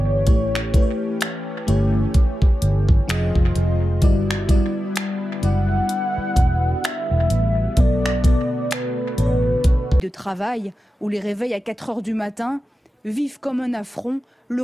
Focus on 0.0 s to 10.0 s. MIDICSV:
0, 0, Header, 1, 7, 480
1, 0, Start_track
1, 0, Tempo, 937500
1, 138, Time_signature, 4, 2, 24, 8
1, 5119, End_track
2, 0, Start_track
2, 0, Title_t, "Soft synth lead"
2, 0, Program_c, 0, 80
2, 0, Note_on_c, 0, 73, 107
2, 864, Note_off_c, 0, 73, 0
2, 2789, Note_on_c, 0, 78, 127
2, 3512, Note_on_c, 0, 76, 104
2, 3520, Note_off_c, 0, 78, 0
2, 3994, Note_on_c, 0, 74, 105
2, 4001, Note_off_c, 0, 76, 0
2, 4472, Note_on_c, 0, 71, 90
2, 4479, Note_off_c, 0, 74, 0
2, 5119, Note_off_c, 0, 71, 0
2, 5119, End_track
3, 0, Start_track
3, 0, Title_t, "FM electric piano"
3, 0, Program_c, 1, 5
3, 0, Control_c, 1, 64, 127
3, 134, Note_on_c, 1, 57, 71
3, 139, Note_on_c, 1, 64, 64
3, 143, Note_on_c, 1, 67, 60
3, 145, Control_c, 1, 64, 0
3, 147, Note_on_c, 1, 73, 76
3, 247, Control_c, 1, 64, 127
3, 362, Note_off_c, 1, 57, 0
3, 364, Note_off_c, 1, 64, 0
3, 366, Note_off_c, 1, 67, 0
3, 368, Note_off_c, 1, 73, 0
3, 375, Note_on_c, 1, 57, 72
3, 379, Note_on_c, 1, 64, 65
3, 384, Note_on_c, 1, 67, 64
3, 388, Note_on_c, 1, 71, 64
3, 421, Note_off_c, 1, 71, 0
3, 422, Note_on_c, 1, 73, 80
3, 828, Note_off_c, 1, 57, 0
3, 830, Note_off_c, 1, 64, 0
3, 833, Note_off_c, 1, 67, 0
3, 852, Note_off_c, 1, 73, 0
3, 854, Note_on_c, 1, 57, 85
3, 858, Note_on_c, 1, 64, 72
3, 863, Note_on_c, 1, 67, 73
3, 867, Note_on_c, 1, 73, 90
3, 1574, Note_on_c, 1, 53, 91
3, 1576, Note_off_c, 1, 57, 0
3, 1578, Note_off_c, 1, 64, 0
3, 1579, Note_on_c, 1, 65, 89
3, 1580, Note_off_c, 1, 67, 0
3, 1582, Note_off_c, 1, 73, 0
3, 1583, Note_on_c, 1, 68, 85
3, 1586, Control_c, 1, 64, 0
3, 1587, Note_on_c, 1, 75, 105
3, 1661, Control_c, 1, 64, 127
3, 2028, Note_off_c, 1, 53, 0
3, 2030, Note_off_c, 1, 65, 0
3, 2032, Note_off_c, 1, 68, 0
3, 2034, Note_off_c, 1, 75, 0
3, 2055, Note_on_c, 1, 55, 81
3, 2059, Note_on_c, 1, 64, 74
3, 2063, Note_on_c, 1, 66, 74
3, 2065, Control_c, 1, 64, 0
3, 2068, Note_on_c, 1, 74, 96
3, 2167, Control_c, 1, 64, 127
3, 2282, Note_off_c, 1, 55, 0
3, 2284, Note_off_c, 1, 64, 0
3, 2286, Note_off_c, 1, 66, 0
3, 2289, Note_off_c, 1, 74, 0
3, 2294, Note_on_c, 1, 55, 86
3, 2298, Note_on_c, 1, 64, 79
3, 2303, Note_on_c, 1, 66, 80
3, 2307, Note_on_c, 1, 74, 95
3, 2748, Note_off_c, 1, 55, 0
3, 2750, Note_off_c, 1, 64, 0
3, 2752, Note_off_c, 1, 66, 0
3, 2754, Note_off_c, 1, 74, 0
3, 2775, Note_on_c, 1, 55, 68
3, 2779, Note_on_c, 1, 64, 66
3, 2783, Note_on_c, 1, 66, 62
3, 2788, Note_on_c, 1, 74, 74
3, 3680, Note_off_c, 1, 55, 0
3, 3682, Note_off_c, 1, 64, 0
3, 3684, Note_off_c, 1, 66, 0
3, 3686, Note_off_c, 1, 74, 0
3, 3976, Note_on_c, 1, 47, 69
3, 3981, Note_on_c, 1, 59, 64
3, 3985, Control_c, 1, 64, 0
3, 3985, Note_on_c, 1, 69, 63
3, 3989, Note_on_c, 1, 74, 80
3, 4078, Control_c, 1, 64, 127
3, 4203, Note_off_c, 1, 47, 0
3, 4205, Note_off_c, 1, 59, 0
3, 4207, Note_off_c, 1, 69, 0
3, 4209, Note_off_c, 1, 74, 0
3, 4218, Note_on_c, 1, 47, 74
3, 4222, Note_on_c, 1, 59, 65
3, 4227, Note_on_c, 1, 69, 66
3, 4230, Note_on_c, 1, 74, 81
3, 4670, Note_off_c, 1, 47, 0
3, 4672, Note_off_c, 1, 59, 0
3, 4674, Note_off_c, 1, 69, 0
3, 4676, Note_off_c, 1, 74, 0
3, 4696, Note_on_c, 1, 47, 69
3, 4700, Note_on_c, 1, 59, 64
3, 4704, Note_on_c, 1, 69, 64
3, 4709, Note_on_c, 1, 73, 61
3, 4742, Note_off_c, 1, 73, 0
3, 4742, Note_on_c, 1, 74, 75
3, 5119, Note_off_c, 1, 47, 0
3, 5119, Note_off_c, 1, 59, 0
3, 5119, Note_off_c, 1, 69, 0
3, 5119, Note_off_c, 1, 74, 0
3, 5119, End_track
4, 0, Start_track
4, 0, Title_t, "Analog synth pad"
4, 0, Program_c, 2, 89
4, 0, Note_on_c, 2, 52, 72
4, 0, Note_on_c, 2, 59, 61
4, 0, Note_on_c, 2, 62, 62
4, 0, Note_on_c, 2, 67, 79
4, 118, Note_off_c, 2, 59, 0
4, 118, Note_off_c, 2, 62, 0
4, 141, Note_on_c, 2, 61, 62
4, 142, Note_on_c, 2, 57, 64
4, 1556, Note_off_c, 2, 52, 0
4, 1556, Note_off_c, 2, 67, 0
4, 1565, Note_off_c, 2, 57, 0
4, 1565, Note_off_c, 2, 61, 0
4, 1579, Note_on_c, 2, 51, 72
4, 1579, Note_on_c, 2, 65, 77
4, 1580, Note_on_c, 2, 56, 68
4, 1580, Note_on_c, 2, 60, 69
4, 2053, Note_off_c, 2, 65, 0
4, 2054, Note_off_c, 2, 51, 0
4, 2054, Note_off_c, 2, 56, 0
4, 2054, Note_off_c, 2, 60, 0
4, 2057, Note_on_c, 2, 50, 75
4, 2057, Note_on_c, 2, 55, 68
4, 2057, Note_on_c, 2, 59, 61
4, 2059, Note_on_c, 2, 64, 82
4, 3958, Note_off_c, 2, 55, 0
4, 3959, Note_off_c, 2, 64, 0
4, 3976, Note_on_c, 2, 66, 80
4, 3978, Note_on_c, 2, 57, 65
4, 5119, Note_off_c, 2, 50, 0
4, 5119, Note_off_c, 2, 57, 0
4, 5119, Note_off_c, 2, 59, 0
4, 5119, Note_off_c, 2, 66, 0
4, 5119, End_track
5, 0, Start_track
5, 0, Title_t, "Fingered electric bass"
5, 0, Program_c, 3, 33
5, 0, Note_on_c, 3, 31, 85
5, 139, Note_off_c, 3, 31, 0
5, 139, Note_on_c, 3, 33, 109
5, 431, Note_off_c, 3, 33, 0
5, 860, Note_on_c, 3, 31, 89
5, 1044, Note_off_c, 3, 31, 0
5, 1341, Note_on_c, 3, 31, 86
5, 1525, Note_off_c, 3, 31, 0
5, 1580, Note_on_c, 3, 29, 99
5, 1687, Note_off_c, 3, 29, 0
5, 1719, Note_on_c, 3, 29, 84
5, 1796, Note_off_c, 3, 29, 0
5, 1822, Note_on_c, 3, 29, 90
5, 2059, Note_off_c, 3, 29, 0
5, 2059, Note_on_c, 3, 31, 113
5, 2352, Note_off_c, 3, 31, 0
5, 2780, Note_on_c, 3, 30, 81
5, 2964, Note_off_c, 3, 30, 0
5, 3259, Note_on_c, 3, 28, 92
5, 3444, Note_off_c, 3, 28, 0
5, 3640, Note_on_c, 3, 28, 85
5, 3717, Note_off_c, 3, 28, 0
5, 3740, Note_on_c, 3, 33, 92
5, 3924, Note_off_c, 3, 33, 0
5, 3979, Note_on_c, 3, 35, 104
5, 4272, Note_off_c, 3, 35, 0
5, 4699, Note_on_c, 3, 33, 90
5, 4884, Note_off_c, 3, 33, 0
5, 5119, End_track
6, 0, Start_track
6, 0, Title_t, "Muted fingered electric bass strokes"
6, 1238, Note_on_c, 9, 29, 48
6, 1289, Note_off_c, 9, 29, 0
6, 3161, Note_on_c, 9, 29, 48
6, 3212, Note_off_c, 9, 29, 0
6, 5078, Note_on_c, 9, 29, 47
6, 5119, Note_off_c, 9, 29, 0
6, 5119, End_track
7, 0, Start_track
7, 0, Title_t, "Drums"
7, 136, Note_on_c, 9, 42, 61
7, 138, Note_on_c, 9, 36, 102
7, 187, Note_off_c, 9, 42, 0
7, 189, Note_off_c, 9, 36, 0
7, 283, Note_on_c, 9, 26, 68
7, 334, Note_off_c, 9, 26, 0
7, 378, Note_on_c, 9, 36, 95
7, 380, Note_on_c, 9, 42, 60
7, 429, Note_off_c, 9, 36, 0
7, 431, Note_off_c, 9, 42, 0
7, 618, Note_on_c, 9, 42, 64
7, 625, Note_on_c, 9, 26, 108
7, 669, Note_off_c, 9, 42, 0
7, 676, Note_off_c, 9, 26, 0
7, 860, Note_on_c, 9, 42, 58
7, 911, Note_off_c, 9, 42, 0
7, 1097, Note_on_c, 9, 42, 67
7, 1098, Note_on_c, 9, 36, 97
7, 1149, Note_off_c, 9, 42, 0
7, 1150, Note_off_c, 9, 36, 0
7, 1238, Note_on_c, 9, 36, 94
7, 1289, Note_off_c, 9, 36, 0
7, 1341, Note_on_c, 9, 42, 68
7, 1392, Note_off_c, 9, 42, 0
7, 1478, Note_on_c, 9, 36, 87
7, 1529, Note_off_c, 9, 36, 0
7, 1584, Note_on_c, 9, 42, 57
7, 1588, Note_on_c, 9, 26, 115
7, 1635, Note_off_c, 9, 42, 0
7, 1639, Note_off_c, 9, 26, 0
7, 1718, Note_on_c, 9, 36, 92
7, 1769, Note_off_c, 9, 36, 0
7, 1820, Note_on_c, 9, 42, 55
7, 1871, Note_off_c, 9, 42, 0
7, 2057, Note_on_c, 9, 42, 57
7, 2058, Note_on_c, 9, 36, 96
7, 2108, Note_off_c, 9, 42, 0
7, 2109, Note_off_c, 9, 36, 0
7, 2204, Note_on_c, 9, 26, 68
7, 2256, Note_off_c, 9, 26, 0
7, 2298, Note_on_c, 9, 36, 93
7, 2299, Note_on_c, 9, 42, 65
7, 2349, Note_off_c, 9, 36, 0
7, 2351, Note_off_c, 9, 42, 0
7, 2538, Note_on_c, 9, 42, 62
7, 2545, Note_on_c, 9, 26, 107
7, 2589, Note_off_c, 9, 42, 0
7, 2596, Note_off_c, 9, 26, 0
7, 2780, Note_on_c, 9, 42, 54
7, 2831, Note_off_c, 9, 42, 0
7, 3017, Note_on_c, 9, 42, 69
7, 3068, Note_off_c, 9, 42, 0
7, 3258, Note_on_c, 9, 36, 86
7, 3260, Note_on_c, 9, 42, 68
7, 3309, Note_off_c, 9, 36, 0
7, 3311, Note_off_c, 9, 42, 0
7, 3503, Note_on_c, 9, 42, 57
7, 3507, Note_on_c, 9, 26, 110
7, 3554, Note_off_c, 9, 42, 0
7, 3558, Note_off_c, 9, 26, 0
7, 3739, Note_on_c, 9, 42, 55
7, 3790, Note_off_c, 9, 42, 0
7, 3977, Note_on_c, 9, 42, 62
7, 3978, Note_on_c, 9, 36, 101
7, 4028, Note_off_c, 9, 42, 0
7, 4029, Note_off_c, 9, 36, 0
7, 4125, Note_on_c, 9, 26, 65
7, 4176, Note_off_c, 9, 26, 0
7, 4218, Note_on_c, 9, 36, 91
7, 4221, Note_on_c, 9, 42, 65
7, 4269, Note_off_c, 9, 36, 0
7, 4272, Note_off_c, 9, 42, 0
7, 4459, Note_on_c, 9, 42, 66
7, 4466, Note_on_c, 9, 26, 107
7, 4510, Note_off_c, 9, 42, 0
7, 4517, Note_off_c, 9, 26, 0
7, 4700, Note_on_c, 9, 42, 57
7, 4751, Note_off_c, 9, 42, 0
7, 4936, Note_on_c, 9, 42, 69
7, 4938, Note_on_c, 9, 36, 99
7, 4988, Note_off_c, 9, 42, 0
7, 4989, Note_off_c, 9, 36, 0
7, 5077, Note_on_c, 9, 36, 84
7, 5119, Note_off_c, 9, 36, 0
7, 5119, End_track
0, 0, End_of_file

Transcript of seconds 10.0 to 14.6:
de travail ou les réveils à 4 heures du matin, vivent comme un affront le